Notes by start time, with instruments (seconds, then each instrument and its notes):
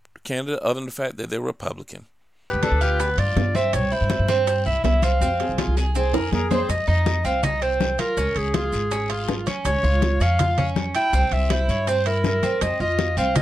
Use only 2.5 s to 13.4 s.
Already playing: cuban tres B3, flute G4, clarinet B4
2.53 upright bass D2
2.62 cuban tres D4, flute A4, high bongo, high conga, high timbale, low timbale, short guiro, maracas
2.72 upright bass D2
2.81 cuban tres F4, flute G4, high bongo, high conga, short guiro, maracas
2.99 cuban tres B3, high bongo, high conga, high timbale, long guiro, maracas
3.17 upright bass G2, cuban tres F4, clarinet D5, high conga, high timbale, maracas
3.36 upright bass G2, high bongo, low bongo, high conga, high timbale, low timbale, short guiro, maracas
3.55 cuban tres C4, clarinet E5, high bongo, high conga, short guiro, maracas
3.73 upright bass C2, clarinet C#5, high bongo, high conga, high timbale, long guiro, maracas
3.92 cuban tres E4, clarinet C5, high bongo, high conga, maracas
4.01 upright bass G2
4.10 high bongo, high conga, high timbale, low timbale, short guiro, maracas
4.19 upright bass G2
4.28 cuban tres C4, high bongo, high conga, short guiro, maracas
4.47 clarinet C5, high bongo, high conga, high timbale, long guiro, maracas
4.65 upright bass C2, cuban tres E4, clarinet E5, high conga, maracas
4.84 upright bass C2, clarinet E5, high bongo, low bongo, high conga, high timbale, low timbale, short guiro, maracas
5.02 cuban tres C4, clarinet F5, high bongo, high conga, high timbale, short guiro, maracas
5.21 upright bass F2, cuban tres C4, high bongo, high conga, long guiro, maracas
5.39 flute G#4, high bongo, high conga, high timbale, maracas
5.49 upright bass C2
5.58 cuban tres F4, high bongo, high conga, high timbale, low timbale, short guiro, maracas
5.67 upright bass C2
5.77 cuban tres G#4, high bongo, high conga, short guiro, maracas
5.95 cuban tres C4, flute G#4, low bongo, high conga, high timbale, long guiro, maracas
6.13 upright bass F2, cuban tres G#4, flute A#4, low bongo, high conga, high timbale, maracas
6.32 upright bass F2, clarinet G#4, flute A#4, high conga, low timbale, short guiro, maracas
6.51 cuban tres C4, flute C5, low bongo, high conga, low timbale, short guiro, maracas
6.69 upright bass F2, clarinet D#5, high bongo, high timbale, long guiro, maracas
6.87 upright bass F2, cuban tres D#4, clarinet D#5, high conga, maracas
7.06 high bongo, high conga, high timbale, short guiro, maracas
7.24 upright bass C2, cuban tres C4, clarinet F5, high bongo, high conga, short guiro, maracas
7.43 cuban tres D#4, clarinet D#5, high bongo, high conga, low conga, high timbale, long guiro, maracas
7.62 cuban tres C4, clarinet C5, high bongo, high conga, high timbale, maracas
7.80 high bongo, low bongo, high conga, short guiro, maracas
7.98 cuban tres F4, clarinet A#4, high bongo, high conga, high timbale, short guiro, maracas
8.17 upright bass C#2, cuban tres C#4, high bongo, high conga, long guiro, maracas
8.36 upright bass C#2, clarinet G#4, high conga, high timbale, maracas
8.54 cuban tres F4, high bongo, high conga, high timbale, short guiro, maracas
8.72 upright bass G#1, high bongo, high conga, short guiro, maracas
8.91 cuban tres C#4, high bongo, high conga, high timbale, long guiro, maracas
9.09 cuban tres F4, high bongo, high conga, high timbale, maracas
9.28 high bongo, low bongo, high conga, short guiro, maracas
9.46 cuban tres C#4, high bongo, high conga, high timbale, short guiro, maracas
9.65 upright bass C#2, clarinet C#5, high bongo, high conga, high timbale, long guiro, maracas
9.83 upright bass C#2, cuban tres F4, high conga, maracas
10.02 high bongo, high conga, high timbale, short guiro, maracas
10.20 upright bass F2, cuban tres C#4, clarinet F5, high bongo, high conga, short guiro, maracas
10.39 cuban tres F4, high bongo, high conga, low conga, high timbale, long guiro, maracas
10.57 cuban tres C#4, high bongo, high conga, low conga, high timbale, maracas
10.76 high bongo, low bongo, high conga, short guiro, maracas
10.95 cuban tres E4, clarinet G5, high bongo, high timbale, short guiro, maracas
11.13 upright bass C2, cuban tres C4, high bongo, high conga, long guiro, maracas
11.31 upright bass C2, clarinet E5, high conga, high timbale, maracas
11.50 cuban tres E4, clarinet C5, high bongo, high conga, high timbale, short guiro, maracas
11.68 upright bass G2, clarinet C#5, high bongo, high conga, short guiro, maracas
11.87 cuban tres C4, clarinet C5, high bongo, high conga, high timbale, long guiro, maracas
12.05 cuban tres E4, clarinet A#4, high bongo, high conga, high timbale, maracas
12.24 clarinet A#4, high bongo, low bongo, high conga, short guiro, maracas
12.43 cuban tres C4, high bongo, high conga, high timbale, short guiro, maracas
12.61 upright bass F2, clarinet D#5, high bongo, high conga, high timbale, long guiro, maracas
12.80 upright bass F2, cuban tres F4, clarinet D#5, high conga, maracas
12.99 high bongo, high conga, high timbale, short guiro, maracas
13.17 upright bass C2, cuban tres C4, clarinet F5, high bongo, high conga, short guiro, maracas
13.36 cuban tres F4, clarinet D#5, high bongo, high conga, low conga, high timbale, long guiro, maracas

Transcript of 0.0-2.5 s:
candidate other than the fact that they're Republican